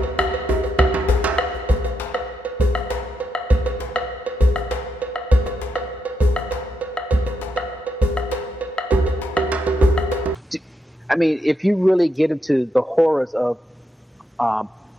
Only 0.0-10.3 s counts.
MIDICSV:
0, 0, Header, 1, 4, 480
1, 0, Start_track
1, 0, Tempo, 300903
1, 2702, Time_signature, 12, 3, 24, 8
1, 16506, End_track
2, 0, Start_track
2, 0, Title_t, "Bombo"
2, 303, Note_on_c, 9, 37, 110
2, 463, Note_off_c, 9, 37, 0
2, 777, Note_on_c, 9, 37, 33
2, 937, Note_off_c, 9, 37, 0
2, 1261, Note_on_c, 9, 37, 91
2, 1261, Note_on_c, 9, 43, 96
2, 1421, Note_off_c, 9, 37, 0
2, 1421, Note_off_c, 9, 43, 0
2, 1752, Note_on_c, 9, 37, 32
2, 1911, Note_off_c, 9, 37, 0
2, 1984, Note_on_c, 9, 37, 29
2, 2144, Note_off_c, 9, 37, 0
2, 2207, Note_on_c, 9, 37, 90
2, 2367, Note_off_c, 9, 37, 0
2, 2704, Note_on_c, 9, 43, 81
2, 2863, Note_off_c, 9, 43, 0
2, 2952, Note_on_c, 9, 37, 31
2, 3111, Note_off_c, 9, 37, 0
2, 3421, Note_on_c, 9, 37, 73
2, 3581, Note_off_c, 9, 37, 0
2, 4142, Note_on_c, 9, 43, 92
2, 4301, Note_off_c, 9, 43, 0
2, 4388, Note_on_c, 9, 37, 74
2, 4548, Note_off_c, 9, 37, 0
2, 5344, Note_on_c, 9, 37, 73
2, 5503, Note_off_c, 9, 37, 0
2, 5592, Note_on_c, 9, 43, 97
2, 5752, Note_off_c, 9, 43, 0
2, 5840, Note_on_c, 9, 37, 35
2, 6000, Note_off_c, 9, 37, 0
2, 6315, Note_on_c, 9, 37, 79
2, 6475, Note_off_c, 9, 37, 0
2, 7038, Note_on_c, 9, 43, 92
2, 7197, Note_off_c, 9, 43, 0
2, 7272, Note_on_c, 9, 37, 70
2, 7431, Note_off_c, 9, 37, 0
2, 8226, Note_on_c, 9, 37, 65
2, 8385, Note_off_c, 9, 37, 0
2, 8480, Note_on_c, 9, 43, 98
2, 8640, Note_off_c, 9, 43, 0
2, 8712, Note_on_c, 9, 37, 32
2, 8872, Note_off_c, 9, 37, 0
2, 9181, Note_on_c, 9, 37, 67
2, 9340, Note_off_c, 9, 37, 0
2, 9898, Note_on_c, 9, 43, 90
2, 10057, Note_off_c, 9, 43, 0
2, 10150, Note_on_c, 9, 37, 70
2, 10309, Note_off_c, 9, 37, 0
2, 11121, Note_on_c, 9, 37, 66
2, 11281, Note_off_c, 9, 37, 0
2, 11364, Note_on_c, 9, 43, 94
2, 11523, Note_off_c, 9, 43, 0
2, 11848, Note_on_c, 9, 37, 31
2, 12008, Note_off_c, 9, 37, 0
2, 12081, Note_on_c, 9, 37, 68
2, 12241, Note_off_c, 9, 37, 0
2, 12333, Note_on_c, 9, 37, 28
2, 12492, Note_off_c, 9, 37, 0
2, 12783, Note_on_c, 9, 43, 85
2, 12942, Note_off_c, 9, 43, 0
2, 13035, Note_on_c, 9, 37, 67
2, 13194, Note_off_c, 9, 37, 0
2, 13283, Note_on_c, 9, 37, 30
2, 13442, Note_off_c, 9, 37, 0
2, 14009, Note_on_c, 9, 37, 69
2, 14169, Note_off_c, 9, 37, 0
2, 14247, Note_on_c, 9, 43, 88
2, 14407, Note_off_c, 9, 43, 0
2, 14475, Note_on_c, 9, 37, 29
2, 14634, Note_off_c, 9, 37, 0
2, 14944, Note_on_c, 9, 37, 82
2, 15104, Note_off_c, 9, 37, 0
2, 15669, Note_on_c, 9, 43, 82
2, 15828, Note_off_c, 9, 43, 0
2, 15914, Note_on_c, 9, 37, 73
2, 16074, Note_off_c, 9, 37, 0
2, 16506, End_track
3, 0, Start_track
3, 0, Title_t, "Djembe"
3, 298, Note_on_c, 9, 63, 92
3, 307, Note_off_c, 9, 63, 0
3, 307, Note_on_c, 9, 62, 69
3, 307, Note_on_c, 9, 63, 71
3, 467, Note_off_c, 9, 62, 0
3, 467, Note_off_c, 9, 63, 0
3, 784, Note_on_c, 9, 63, 96
3, 787, Note_on_c, 9, 64, 84
3, 943, Note_off_c, 9, 63, 0
3, 947, Note_off_c, 9, 64, 0
3, 1028, Note_on_c, 9, 63, 51
3, 1188, Note_off_c, 9, 63, 0
3, 1255, Note_on_c, 9, 63, 118
3, 1415, Note_off_c, 9, 63, 0
3, 1503, Note_on_c, 9, 63, 115
3, 1504, Note_on_c, 9, 62, 25
3, 1662, Note_off_c, 9, 63, 0
3, 1663, Note_off_c, 9, 62, 0
3, 1731, Note_on_c, 9, 62, 79
3, 1731, Note_on_c, 9, 63, 73
3, 1731, Note_on_c, 9, 64, 85
3, 1890, Note_off_c, 9, 62, 0
3, 1890, Note_off_c, 9, 63, 0
3, 1890, Note_off_c, 9, 64, 0
3, 1975, Note_on_c, 9, 62, 23
3, 1980, Note_off_c, 9, 62, 0
3, 1980, Note_on_c, 9, 62, 108
3, 2140, Note_off_c, 9, 62, 0
3, 2466, Note_on_c, 9, 62, 21
3, 2466, Note_on_c, 9, 63, 52
3, 2625, Note_off_c, 9, 62, 0
3, 2625, Note_off_c, 9, 63, 0
3, 2707, Note_on_c, 9, 62, 25
3, 2707, Note_on_c, 9, 64, 84
3, 2866, Note_off_c, 9, 62, 0
3, 2866, Note_off_c, 9, 64, 0
3, 2949, Note_on_c, 9, 62, 24
3, 2949, Note_on_c, 9, 63, 67
3, 3108, Note_off_c, 9, 62, 0
3, 3108, Note_off_c, 9, 63, 0
3, 3187, Note_on_c, 9, 62, 82
3, 3347, Note_off_c, 9, 62, 0
3, 4153, Note_on_c, 9, 64, 87
3, 4313, Note_off_c, 9, 64, 0
3, 4395, Note_on_c, 9, 63, 63
3, 4554, Note_off_c, 9, 63, 0
3, 4634, Note_on_c, 9, 62, 82
3, 4793, Note_off_c, 9, 62, 0
3, 5361, Note_on_c, 9, 62, 18
3, 5520, Note_off_c, 9, 62, 0
3, 5595, Note_on_c, 9, 62, 22
3, 5595, Note_on_c, 9, 64, 63
3, 5754, Note_off_c, 9, 62, 0
3, 5754, Note_off_c, 9, 64, 0
3, 5833, Note_on_c, 9, 62, 22
3, 5833, Note_on_c, 9, 63, 55
3, 5992, Note_off_c, 9, 62, 0
3, 5992, Note_off_c, 9, 63, 0
3, 6067, Note_on_c, 9, 62, 68
3, 6226, Note_off_c, 9, 62, 0
3, 7028, Note_on_c, 9, 64, 78
3, 7188, Note_off_c, 9, 64, 0
3, 7271, Note_on_c, 9, 63, 59
3, 7431, Note_off_c, 9, 63, 0
3, 7513, Note_on_c, 9, 62, 78
3, 7672, Note_off_c, 9, 62, 0
3, 8239, Note_on_c, 9, 62, 23
3, 8399, Note_off_c, 9, 62, 0
3, 8478, Note_on_c, 9, 62, 24
3, 8478, Note_on_c, 9, 64, 72
3, 8638, Note_off_c, 9, 62, 0
3, 8638, Note_off_c, 9, 64, 0
3, 8709, Note_on_c, 9, 62, 24
3, 8709, Note_on_c, 9, 63, 62
3, 8869, Note_off_c, 9, 62, 0
3, 8869, Note_off_c, 9, 63, 0
3, 8957, Note_on_c, 9, 62, 68
3, 9117, Note_off_c, 9, 62, 0
3, 9910, Note_on_c, 9, 64, 85
3, 10069, Note_off_c, 9, 64, 0
3, 10160, Note_on_c, 9, 63, 57
3, 10319, Note_off_c, 9, 63, 0
3, 10398, Note_on_c, 9, 62, 70
3, 10558, Note_off_c, 9, 62, 0
3, 11113, Note_on_c, 9, 62, 18
3, 11272, Note_off_c, 9, 62, 0
3, 11345, Note_on_c, 9, 62, 21
3, 11345, Note_on_c, 9, 64, 62
3, 11504, Note_off_c, 9, 62, 0
3, 11504, Note_off_c, 9, 64, 0
3, 11588, Note_on_c, 9, 63, 53
3, 11748, Note_off_c, 9, 63, 0
3, 11827, Note_on_c, 9, 62, 65
3, 11987, Note_off_c, 9, 62, 0
3, 12075, Note_on_c, 9, 62, 19
3, 12235, Note_off_c, 9, 62, 0
3, 12788, Note_on_c, 9, 64, 76
3, 12947, Note_off_c, 9, 64, 0
3, 13025, Note_on_c, 9, 62, 26
3, 13025, Note_on_c, 9, 63, 55
3, 13185, Note_off_c, 9, 62, 0
3, 13185, Note_off_c, 9, 63, 0
3, 13263, Note_on_c, 9, 62, 72
3, 13423, Note_off_c, 9, 62, 0
3, 14226, Note_on_c, 9, 62, 24
3, 14226, Note_on_c, 9, 64, 74
3, 14228, Note_off_c, 9, 64, 0
3, 14228, Note_on_c, 9, 64, 103
3, 14385, Note_off_c, 9, 62, 0
3, 14387, Note_off_c, 9, 64, 0
3, 14467, Note_on_c, 9, 62, 23
3, 14467, Note_on_c, 9, 63, 56
3, 14627, Note_off_c, 9, 62, 0
3, 14627, Note_off_c, 9, 63, 0
3, 14702, Note_on_c, 9, 62, 67
3, 14861, Note_off_c, 9, 62, 0
3, 14947, Note_on_c, 9, 63, 77
3, 15106, Note_off_c, 9, 63, 0
3, 15183, Note_on_c, 9, 62, 80
3, 15342, Note_off_c, 9, 62, 0
3, 15421, Note_on_c, 9, 63, 85
3, 15581, Note_off_c, 9, 63, 0
3, 15653, Note_on_c, 9, 64, 100
3, 15664, Note_off_c, 9, 64, 0
3, 15664, Note_on_c, 9, 64, 74
3, 15823, Note_off_c, 9, 64, 0
3, 15905, Note_on_c, 9, 63, 58
3, 16065, Note_off_c, 9, 63, 0
3, 16137, Note_on_c, 9, 62, 70
3, 16296, Note_off_c, 9, 62, 0
3, 16362, Note_on_c, 9, 63, 77
3, 16506, Note_off_c, 9, 63, 0
3, 16506, End_track
4, 0, Start_track
4, 0, Title_t, "Drums"
4, 54, Note_on_c, 9, 56, 52
4, 213, Note_off_c, 9, 56, 0
4, 540, Note_on_c, 9, 56, 57
4, 699, Note_off_c, 9, 56, 0
4, 1016, Note_on_c, 9, 56, 49
4, 1175, Note_off_c, 9, 56, 0
4, 1259, Note_on_c, 9, 56, 63
4, 1419, Note_off_c, 9, 56, 0
4, 1736, Note_on_c, 9, 56, 56
4, 1895, Note_off_c, 9, 56, 0
4, 2207, Note_on_c, 9, 56, 53
4, 2366, Note_off_c, 9, 56, 0
4, 2694, Note_on_c, 9, 56, 61
4, 2854, Note_off_c, 9, 56, 0
4, 2942, Note_on_c, 9, 56, 50
4, 3101, Note_off_c, 9, 56, 0
4, 3419, Note_on_c, 9, 56, 57
4, 3578, Note_off_c, 9, 56, 0
4, 3907, Note_on_c, 9, 56, 49
4, 4066, Note_off_c, 9, 56, 0
4, 4157, Note_on_c, 9, 56, 59
4, 4316, Note_off_c, 9, 56, 0
4, 4631, Note_on_c, 9, 56, 52
4, 4790, Note_off_c, 9, 56, 0
4, 5107, Note_on_c, 9, 56, 51
4, 5267, Note_off_c, 9, 56, 0
4, 5587, Note_on_c, 9, 56, 57
4, 5747, Note_off_c, 9, 56, 0
4, 5840, Note_on_c, 9, 56, 58
4, 5999, Note_off_c, 9, 56, 0
4, 6321, Note_on_c, 9, 56, 53
4, 6480, Note_off_c, 9, 56, 0
4, 6801, Note_on_c, 9, 56, 56
4, 6961, Note_off_c, 9, 56, 0
4, 7030, Note_on_c, 9, 56, 57
4, 7189, Note_off_c, 9, 56, 0
4, 7514, Note_on_c, 9, 56, 54
4, 7674, Note_off_c, 9, 56, 0
4, 8003, Note_on_c, 9, 56, 51
4, 8163, Note_off_c, 9, 56, 0
4, 8478, Note_on_c, 9, 56, 70
4, 8637, Note_off_c, 9, 56, 0
4, 8719, Note_on_c, 9, 56, 52
4, 8879, Note_off_c, 9, 56, 0
4, 9185, Note_on_c, 9, 56, 56
4, 9344, Note_off_c, 9, 56, 0
4, 9655, Note_on_c, 9, 56, 51
4, 9815, Note_off_c, 9, 56, 0
4, 9896, Note_on_c, 9, 56, 53
4, 10056, Note_off_c, 9, 56, 0
4, 10383, Note_on_c, 9, 56, 49
4, 10543, Note_off_c, 9, 56, 0
4, 10865, Note_on_c, 9, 56, 49
4, 11025, Note_off_c, 9, 56, 0
4, 11338, Note_on_c, 9, 56, 56
4, 11498, Note_off_c, 9, 56, 0
4, 11589, Note_on_c, 9, 56, 47
4, 11749, Note_off_c, 9, 56, 0
4, 12062, Note_on_c, 9, 56, 53
4, 12222, Note_off_c, 9, 56, 0
4, 12548, Note_on_c, 9, 56, 47
4, 12707, Note_off_c, 9, 56, 0
4, 12787, Note_on_c, 9, 56, 53
4, 12947, Note_off_c, 9, 56, 0
4, 13273, Note_on_c, 9, 56, 53
4, 13433, Note_off_c, 9, 56, 0
4, 13734, Note_on_c, 9, 56, 50
4, 13893, Note_off_c, 9, 56, 0
4, 14209, Note_on_c, 9, 56, 58
4, 14368, Note_off_c, 9, 56, 0
4, 14459, Note_on_c, 9, 56, 53
4, 14619, Note_off_c, 9, 56, 0
4, 14941, Note_on_c, 9, 56, 53
4, 15100, Note_off_c, 9, 56, 0
4, 15416, Note_on_c, 9, 56, 51
4, 15575, Note_off_c, 9, 56, 0
4, 15654, Note_on_c, 9, 56, 54
4, 15813, Note_off_c, 9, 56, 0
4, 16138, Note_on_c, 9, 56, 58
4, 16297, Note_off_c, 9, 56, 0
4, 16506, End_track
0, 0, End_of_file